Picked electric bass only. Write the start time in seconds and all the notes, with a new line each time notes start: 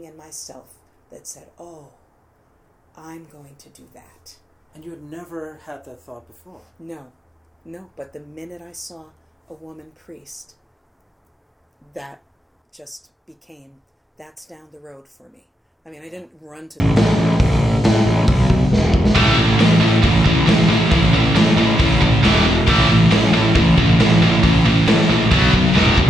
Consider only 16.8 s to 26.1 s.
Already playing: A1
16.95 A1
17.17 A1
17.40 A1
17.84 A2
18.06 A1
18.28 B1
18.72 E1
19.16 A1
19.37 A1
19.59 A1
19.81 A2
20.04 A1
20.26 A1
20.46 A1
20.69 A1
20.92 A1
21.35 A2
21.57 A1
21.80 A1
22.23 E1
22.68 A1
22.89 A1
23.12 A1
23.32 A2
23.55 A1
23.78 A1
24.00 A1
24.21 A1
24.43 A1
24.87 A2
25.09 A#1
25.31 B1
25.75 E1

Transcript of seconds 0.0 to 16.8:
in myself that said, oh, I'm going to do that. And you had never had that thought before. No, no, but the minute I saw a woman priest, that just became that's down the road for me. I mean, I didn't run to